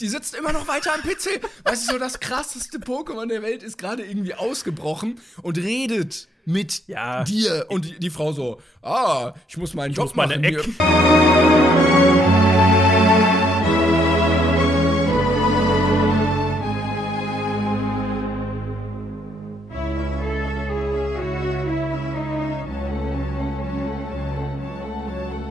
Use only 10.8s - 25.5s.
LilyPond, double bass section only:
\new Staff \with { instrumentName = "Double bass section" } { \clef bass \time 6/8 \key cis \minor \tempo 4. = 41 e,4. fis,4. | e,4. fis,,4. | gis,,2. | cis,4. cis,4. |
cis,4. cis,4. | }